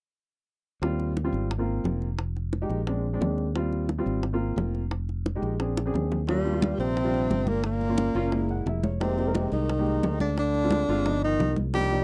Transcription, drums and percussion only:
0.83 high bongo
1.00 high bongo
1.17 high bongo
1.34 high bongo
1.51 high bongo
1.85 high bongo, low bongo
2.02 high bongo
2.19 high bongo
2.37 high bongo
2.53 high bongo
2.70 high bongo
2.87 high bongo
3.22 high bongo, low bongo
3.38 high bongo
3.56 high bongo
3.73 high bongo
3.89 high bongo
4.07 high bongo
4.23 high bongo
4.58 high bongo, low bongo
4.75 high bongo
4.91 high bongo
5.09 high bongo
5.26 high bongo
5.43 high bongo
5.60 high bongo
5.77 high bongo
5.95 low bongo
6.12 low bongo
6.28 high bongo, high conga
6.46 high bongo, high conga
6.62 high bongo, high conga
6.80 high bongo, high conga
6.97 high bongo, high conga
7.14 high conga
7.31 high bongo, low bongo, high conga
7.47 high bongo, high conga
7.64 high bongo, high conga
7.81 high bongo, high conga
7.98 high bongo, high conga
8.15 high bongo, high conga
8.32 high bongo, high conga
8.49 high conga
8.67 high bongo, low bongo, high conga
8.83 high bongo, high conga
9.01 high bongo, high conga
9.18 high bongo, high conga
9.35 high bongo, high conga
9.52 high bongo, high conga
9.70 high bongo, high conga
9.87 high conga
10.03 high bongo, low bongo, high conga
10.20 high bongo, high conga
10.37 high bongo, high conga
10.54 high bongo, high conga
10.71 high bongo, high conga
10.88 high bongo, high conga
11.05 high bongo, high conga
11.22 high conga
11.40 high bongo, low bongo, high conga
11.56 high bongo, high conga
11.74 high bongo, high conga
11.91 high bongo, high conga

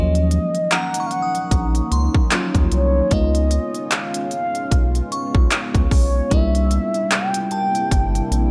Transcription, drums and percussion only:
0.15 closed hi-hat
0.31 closed hi-hat
0.55 closed hi-hat
0.71 clap, closed hi-hat
0.94 closed hi-hat
1.11 closed hi-hat
1.35 closed hi-hat
1.51 kick, closed hi-hat
1.75 closed hi-hat
1.92 closed hi-hat
2.14 kick
2.31 clap, closed hi-hat
2.55 kick, closed hi-hat
2.72 closed hi-hat
3.11 kick, closed hi-hat
3.35 closed hi-hat
3.51 closed hi-hat
3.74 closed hi-hat
3.91 clap, closed hi-hat
4.14 closed hi-hat
4.31 closed hi-hat
4.55 closed hi-hat
4.71 kick, closed hi-hat
4.95 closed hi-hat
5.12 closed hi-hat
5.35 kick
5.51 clap, closed hi-hat
5.75 kick, closed hi-hat
5.91 kick, open hi-hat
6.31 kick, closed hi-hat
6.55 closed hi-hat
6.71 closed hi-hat
6.94 closed hi-hat
7.11 clap, closed hi-hat
7.34 closed hi-hat
7.51 closed hi-hat
7.75 closed hi-hat
7.91 kick, closed hi-hat
8.15 closed hi-hat
8.32 closed hi-hat

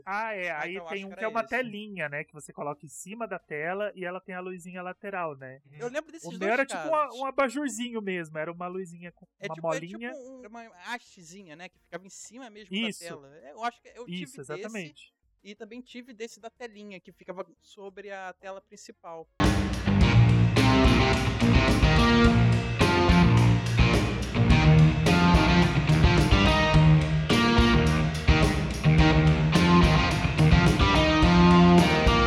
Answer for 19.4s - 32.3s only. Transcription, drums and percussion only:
19.44 snare, ride, tambourine
19.73 ride, tambourine
20.01 kick, ride
20.29 ride
20.56 snare, ride, tambourine
20.84 kick, ride, tambourine
21.13 ride, tambourine
21.40 ride, tambourine
21.55 kick
21.68 snare, ride, tambourine
21.83 kick
21.96 ride, tambourine
22.24 kick, ride, tambourine
22.52 ride, tambourine
22.81 snare, ride, tambourine
23.09 kick, ride, tambourine
23.37 ride, tambourine
23.66 ride, tambourine
23.79 kick
23.93 snare, ride, tambourine
24.22 ride, tambourine
24.50 kick, ride
24.79 ride
25.06 snare, ride, tambourine
25.34 kick, ride, tambourine
25.62 ride, tambourine
25.89 ride, tambourine
26.04 kick
26.17 snare, ride, tambourine
26.32 kick
26.45 ride, tambourine
26.74 kick, ride
27.01 ride
27.30 snare, ride, tambourine
27.58 kick, ride, tambourine
27.86 ride, tambourine
28.15 ride, tambourine
28.28 kick
28.42 snare, ride, tambourine
28.70 ride, tambourine
28.98 kick, ride
29.27 ride
29.55 snare, ride, tambourine
29.83 kick, ride, tambourine
30.11 ride, tambourine
30.38 ride, tambourine
30.52 kick
30.66 snare, ride, tambourine
30.81 kick
30.95 ride, tambourine
31.22 kick, ride, tambourine
31.51 ride
31.78 snare, ride, tambourine
32.06 kick, ride, tambourine

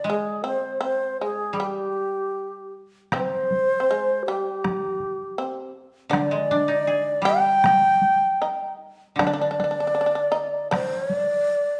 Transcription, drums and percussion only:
3.12 taiko rim, taiko high
3.51 taiko high
4.65 taiko rim, taiko high
5.00 taiko high
6.13 taiko rim, taiko high
6.52 taiko high
7.64 taiko rim, taiko high
8.02 taiko high
9.19 taiko rim, taiko high
9.59 taiko high
10.72 taiko rim, taiko high
11.10 taiko high

